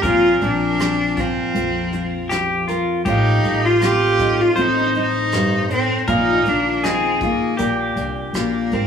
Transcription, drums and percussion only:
0.03 kick, closed hi-hat
0.41 closed hi-hat
0.79 cross-stick, closed hi-hat
1.17 kick, closed hi-hat
1.55 closed hi-hat
1.93 closed hi-hat
2.30 cross-stick, closed hi-hat
2.68 closed hi-hat
3.05 kick, closed hi-hat
3.44 closed hi-hat
3.81 cross-stick, closed hi-hat
4.19 kick, closed hi-hat
4.56 closed hi-hat
4.95 closed hi-hat
5.32 cross-stick, closed hi-hat
5.70 closed hi-hat
6.08 kick, closed hi-hat
6.45 closed hi-hat
6.84 cross-stick, closed hi-hat
7.21 kick, closed hi-hat
7.58 closed hi-hat
7.97 closed hi-hat
8.34 cross-stick, closed hi-hat
8.71 closed hi-hat

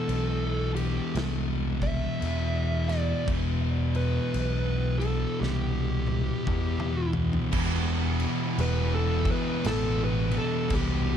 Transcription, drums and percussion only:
0.09 crash
0.76 crash
1.15 snare, crash
1.82 kick, crash
2.22 crash
2.89 snare, crash
3.28 kick, crash
3.95 crash
4.34 crash
5.01 crash
5.43 snare
6.07 high tom
6.47 kick, mid tom
6.80 mid tom
7.13 floor tom
7.33 floor tom
7.53 kick, crash
8.20 crash
8.58 crash
9.25 kick, crash
9.64 snare, crash
10.31 crash
10.70 kick, crash

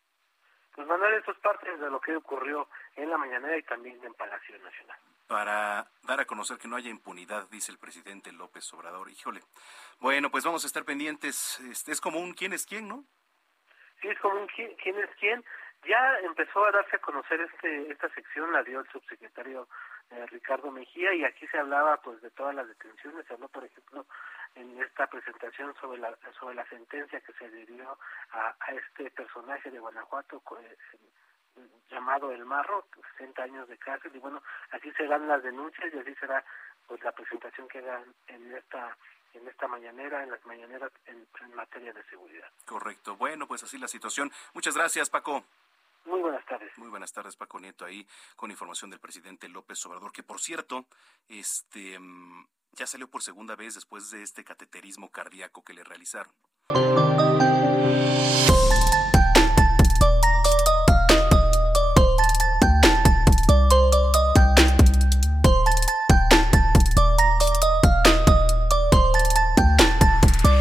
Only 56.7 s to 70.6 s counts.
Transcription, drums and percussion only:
58.49 kick, closed hi-hat, crash
58.71 closed hi-hat
58.76 closed hi-hat
58.81 closed hi-hat
58.87 closed hi-hat
58.92 closed hi-hat
59.14 kick, closed hi-hat
59.36 snare, clap, closed hi-hat
59.58 kick, closed hi-hat
59.79 kick, closed hi-hat
59.85 closed hi-hat
59.90 closed hi-hat
59.95 closed hi-hat
60.01 closed hi-hat
60.23 closed hi-hat
60.44 closed hi-hat, open hi-hat
60.52 closed hi-hat
60.59 closed hi-hat
60.66 closed hi-hat
60.88 kick, closed hi-hat
61.09 snare, clap, closed hi-hat
61.31 kick, closed hi-hat
61.53 closed hi-hat
61.75 closed hi-hat
61.97 kick, closed hi-hat
62.18 closed hi-hat
62.24 closed hi-hat
62.29 closed hi-hat
62.35 closed hi-hat
62.40 closed hi-hat
62.62 kick, closed hi-hat
62.83 snare, clap, closed hi-hat
63.05 kick, closed hi-hat
63.27 kick, closed hi-hat
63.32 closed hi-hat
63.38 closed hi-hat
63.43 closed hi-hat
63.49 closed hi-hat
63.70 closed hi-hat
63.92 closed hi-hat
64.14 closed hi-hat
64.36 kick, closed hi-hat
64.57 snare, clap, closed hi-hat
64.68 closed hi-hat
64.79 kick, closed hi-hat
64.86 closed hi-hat
64.94 closed hi-hat
65.01 closed hi-hat
65.12 closed hi-hat
65.23 closed hi-hat
65.44 kick, closed hi-hat
65.66 closed hi-hat
65.72 closed hi-hat
65.77 closed hi-hat
65.82 closed hi-hat
65.88 closed hi-hat
66.10 kick, closed hi-hat
66.31 snare, clap, closed hi-hat
66.53 kick, closed hi-hat
66.75 kick, closed hi-hat
66.80 closed hi-hat
66.86 closed hi-hat
66.91 closed hi-hat
66.97 closed hi-hat
67.18 closed hi-hat
67.40 closed hi-hat, open hi-hat
67.47 closed hi-hat
67.55 closed hi-hat
67.62 closed hi-hat
67.83 kick, closed hi-hat
68.05 snare, clap, closed hi-hat
68.27 kick, closed hi-hat
68.49 closed hi-hat
68.71 closed hi-hat
68.92 kick, closed hi-hat
69.14 closed hi-hat
69.19 closed hi-hat
69.25 closed hi-hat
69.30 closed hi-hat
69.36 closed hi-hat
69.57 kick, closed hi-hat
69.79 snare, clap, closed hi-hat
70.01 kick, closed hi-hat
70.23 kick, closed hi-hat
70.28 closed hi-hat
70.34 closed hi-hat
70.39 closed hi-hat
70.45 closed hi-hat

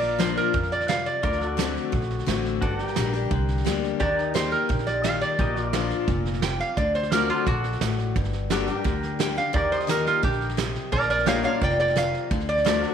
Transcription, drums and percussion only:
0.03 snare
0.20 snare, hi-hat pedal
0.37 snare
0.54 kick, snare
0.63 snare
0.72 snare
0.80 snare
0.89 snare, hi-hat pedal
1.07 snare
1.24 kick, snare
1.33 snare
1.41 snare
1.59 snare, hi-hat pedal
1.76 snare
1.93 kick, snare
2.02 snare
2.10 snare
2.19 snare
2.28 snare, hi-hat pedal
2.45 snare
2.62 kick, snare
2.79 snare
2.88 snare
2.96 snare, hi-hat pedal
3.13 snare
3.31 kick, snare
3.48 snare
3.58 snare
3.66 snare, hi-hat pedal
3.84 snare
4.01 kick, snare
4.19 snare
4.35 snare, hi-hat pedal
4.53 snare
4.70 kick, snare
4.79 snare
4.87 snare
5.04 snare, hi-hat pedal
5.22 snare
5.39 kick, snare
5.56 snare
5.73 snare, hi-hat pedal
5.90 snare
6.08 kick, snare
6.25 snare
6.34 snare
6.42 snare, hi-hat pedal
6.60 snare
6.77 kick, snare
6.95 snare
7.03 snare
7.12 snare, hi-hat pedal
7.29 snare
7.47 kick, snare
7.64 snare
7.73 snare
7.81 snare, hi-hat pedal
7.98 snare
8.15 kick, snare
8.24 snare
8.33 snare
8.50 snare, hi-hat pedal
8.68 snare
8.85 kick, snare
9.03 snare
9.20 snare, hi-hat pedal
9.37 snare
9.54 kick, snare
9.72 snare
9.80 snare
9.89 snare, hi-hat pedal
10.06 snare
10.23 kick, snare
10.33 snare
10.41 snare
10.49 snare
10.58 snare, hi-hat pedal
10.75 snare
10.92 kick, snare
11.01 snare
11.10 snare
11.18 snare
11.27 snare, hi-hat pedal
11.44 snare
11.62 kick, snare
11.70 snare
11.79 snare
11.88 snare
11.96 snare, hi-hat pedal
12.14 snare
12.31 kick, snare
12.40 snare
12.49 snare
12.57 snare
12.66 snare, hi-hat pedal
12.83 snare

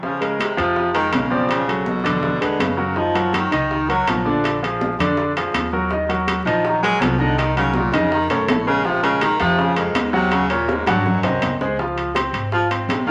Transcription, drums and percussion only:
0.03 high bongo, high conga
0.21 high bongo, high conga, high timbale
0.39 high bongo, high conga, high timbale
0.58 high bongo, high conga, high timbale
0.76 high bongo, high conga
0.95 high conga, high timbale
1.13 high bongo, low bongo, high conga, high timbale, low timbale
1.31 high bongo, high conga
1.49 high bongo, high conga, high timbale
1.67 high bongo, high conga, high timbale
1.86 high bongo, high conga
2.04 high bongo, high conga, low conga, high timbale
2.23 high bongo, high conga, low conga
2.42 high conga, high timbale
2.60 high bongo, low bongo, high conga, high timbale, low timbale
2.78 high bongo, high conga
2.96 high bongo, high conga
3.14 high bongo, high conga, high timbale
3.33 high bongo, high conga, high timbale
3.52 high bongo, high conga, high timbale
3.71 high bongo, high conga
3.89 high conga, high timbale
4.07 high bongo, low bongo, high conga, high timbale
4.26 high bongo, high conga
4.44 high bongo, high conga, high timbale
4.62 high bongo, high conga, high timbale
4.81 high bongo, high conga
4.99 high bongo, high conga, low conga, high timbale
5.17 high bongo, high conga
5.36 high conga, high timbale
5.54 high bongo, low bongo, high conga, high timbale
5.72 high bongo, high conga
5.90 high bongo, high conga
6.09 high bongo, high conga, high timbale
6.28 high bongo, high conga, high timbale
6.46 high bongo, high conga, high timbale
6.65 high bongo, high conga
6.83 high conga, high timbale
7.01 high bongo, low bongo, high conga, high timbale, low timbale
7.19 high bongo, high conga
7.38 high bongo, high timbale
7.56 high bongo, high conga, high timbale
7.74 high bongo, high conga
7.93 high bongo, high conga, low conga, high timbale
8.12 high bongo, high conga
8.30 high timbale
8.48 high bongo, low bongo, high conga, high timbale, low timbale
8.67 high bongo, high conga
8.85 high bongo
9.03 high bongo, high conga, high timbale
9.21 high bongo, high conga, high timbale
9.40 high bongo, high conga, high timbale
9.58 high bongo, high conga
9.76 high conga, high timbale
9.95 high bongo, low bongo, high conga, high timbale
10.13 high bongo, high conga
10.31 high bongo, high conga, high timbale
10.50 high bongo, high conga, high timbale
10.68 high bongo, high conga
10.86 high bongo, high conga, low conga, high timbale
11.06 low bongo, high conga, low conga
11.23 low bongo, high conga, high timbale
11.42 low bongo, high conga, high timbale
11.61 low bongo
11.79 high bongo, high conga
11.97 high bongo, high conga, high timbale
12.15 high bongo, high conga, high timbale
12.34 high bongo, high conga, high timbale
12.52 high bongo, high conga
12.70 high conga, high timbale
12.89 high bongo, low bongo, high conga, high timbale, low timbale
13.06 high conga

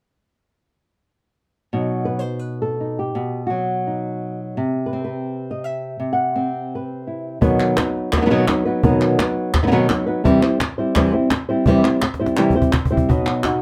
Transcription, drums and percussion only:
7.42 cajon bass
7.60 cajon slap, clap
7.77 cajon slap, clap
7.96 cajon slap
8.12 cajon bass, cajon slap, clap
8.48 cajon slap, clap
8.83 cajon bass
9.01 cajon slap, clap
9.19 cajon slap, clap
9.54 cajon bass, cajon slap, clap
9.89 cajon slap, clap
10.25 cajon bass
10.43 cajon slap, clap
10.60 cajon slap, clap
10.95 cajon bass, cajon slap, clap
11.31 cajon slap, clap
11.66 cajon bass
11.84 cajon slap, clap
12.02 cajon slap, clap
12.14 cajon slap
12.26 cajon slap
12.37 clap
12.50 cajon bass
12.62 cajon bass
12.73 cajon bass, clap
12.85 cajon bass
12.97 cajon bass
13.10 cajon bass
13.26 clap
13.44 cajon slap, clap

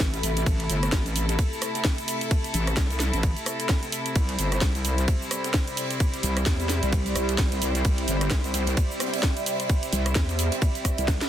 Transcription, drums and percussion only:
0.00 kick, snare, closed hi-hat, ride, cabasa
0.13 snare, closed hi-hat, cabasa
0.23 closed hi-hat, open hi-hat, cabasa
0.37 closed hi-hat, cabasa
0.46 kick, closed hi-hat, ride, cabasa
0.60 closed hi-hat
0.70 closed hi-hat, open hi-hat, cabasa
0.83 cross-stick, closed hi-hat, cabasa
0.92 kick, snare, closed hi-hat, ride, cabasa
1.06 closed hi-hat, cabasa
1.16 closed hi-hat, open hi-hat, cabasa
1.29 closed hi-hat, cabasa
1.39 kick, closed hi-hat, ride, cabasa
1.53 cabasa
1.61 cross-stick, closed hi-hat, open hi-hat, cabasa
1.74 snare, closed hi-hat, cabasa
1.85 kick, snare, closed hi-hat, ride, cabasa
1.98 closed hi-hat, cabasa
2.08 open hi-hat, cabasa
2.21 closed hi-hat, cabasa
2.31 kick, closed hi-hat, ride, cabasa
2.44 closed hi-hat, cabasa
2.54 closed hi-hat, open hi-hat, cabasa
2.67 cross-stick, closed hi-hat, cabasa
2.77 kick, snare, closed hi-hat, ride, cabasa
2.90 closed hi-hat, cabasa
3.00 snare, closed hi-hat, open hi-hat, cabasa
3.13 snare, closed hi-hat, cabasa
3.23 kick, closed hi-hat, ride, cabasa
3.37 closed hi-hat, cabasa
3.46 cross-stick, closed hi-hat, open hi-hat, cabasa
3.60 closed hi-hat, cabasa
3.69 kick, snare, closed hi-hat, ride, cabasa
3.83 snare, closed hi-hat, cabasa
3.92 closed hi-hat, open hi-hat, cabasa
4.06 closed hi-hat, cabasa
4.15 kick, closed hi-hat, ride, cabasa
4.29 closed hi-hat
4.39 closed hi-hat, open hi-hat, cabasa
4.52 cross-stick, closed hi-hat, cabasa
4.61 kick, snare, closed hi-hat, ride, cabasa
4.75 closed hi-hat, cabasa
4.84 closed hi-hat, open hi-hat, cabasa
4.98 closed hi-hat, cabasa
5.08 kick, closed hi-hat, ride, cabasa
5.22 cabasa
5.31 cross-stick, closed hi-hat, open hi-hat, cabasa
5.44 snare, closed hi-hat, cabasa
5.54 kick, snare, closed hi-hat, ride, cabasa
5.67 closed hi-hat, cabasa
5.77 open hi-hat, cabasa
5.91 closed hi-hat, cabasa
6.00 kick, ride, cabasa
6.14 closed hi-hat, cabasa
6.23 closed hi-hat, open hi-hat, cabasa
6.37 cross-stick, closed hi-hat, cabasa
6.46 kick, snare, closed hi-hat, ride, cabasa
6.60 closed hi-hat, cabasa
6.69 snare, closed hi-hat, open hi-hat, cabasa
6.83 snare, closed hi-hat, cabasa
6.92 kick, closed hi-hat, ride, cabasa
7.06 closed hi-hat, cabasa
7.15 cross-stick, closed hi-hat, open hi-hat, cabasa
7.29 closed hi-hat, cabasa
7.38 kick, snare, closed hi-hat, ride, cabasa
7.51 snare, closed hi-hat, cabasa
7.62 closed hi-hat, open hi-hat, cabasa
7.75 closed hi-hat, cabasa
7.85 kick, closed hi-hat, ride, cabasa
7.98 closed hi-hat
8.08 closed hi-hat, open hi-hat, cabasa
8.21 cross-stick, closed hi-hat, cabasa
8.30 kick, snare, closed hi-hat, ride, cabasa
8.44 closed hi-hat, cabasa
8.54 snare, closed hi-hat, open hi-hat, cabasa
8.67 snare, closed hi-hat, cabasa
8.77 kick, closed hi-hat, ride, cabasa
8.91 cabasa
9.00 cross-stick, snare, closed hi-hat, open hi-hat, cabasa
9.06 snare, closed hi-hat
9.13 snare, closed hi-hat, cabasa
9.18 snare, closed hi-hat
9.23 kick, snare, ride, cabasa
9.37 closed hi-hat, cabasa
9.46 open hi-hat, cabasa
9.60 closed hi-hat, cabasa
9.69 kick, closed hi-hat, ride, cabasa
9.83 closed hi-hat, cabasa
9.93 closed hi-hat, open hi-hat, cabasa
10.06 cross-stick, closed hi-hat, cabasa
10.15 kick, snare, closed hi-hat, ride, cabasa
10.29 closed hi-hat, cabasa
10.39 closed hi-hat, open hi-hat, cabasa
10.52 snare, closed hi-hat, cabasa
10.62 kick, ride, cabasa
10.75 closed hi-hat, cabasa
10.85 kick, cross-stick, closed hi-hat, open hi-hat, cabasa
10.98 closed hi-hat, cabasa
11.08 kick, snare, closed hi-hat, ride, cabasa
11.21 snare, closed hi-hat, cabasa

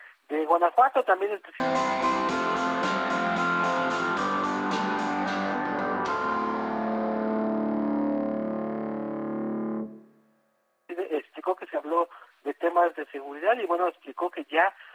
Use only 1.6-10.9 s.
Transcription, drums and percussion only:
1.75 closed hi-hat
2.02 closed hi-hat
2.29 kick, closed hi-hat
2.56 kick, closed hi-hat
2.83 snare, closed hi-hat
3.10 closed hi-hat
3.36 kick, closed hi-hat
3.64 closed hi-hat
3.90 closed hi-hat
4.17 kick, closed hi-hat
4.44 kick, closed hi-hat
4.71 snare, closed hi-hat
4.99 closed hi-hat
5.26 snare
5.52 high tom
5.65 mid tom
5.79 mid tom
6.05 kick, ride

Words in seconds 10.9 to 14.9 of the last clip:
explicó que se habló de temas de seguridad y bueno, explicó que ya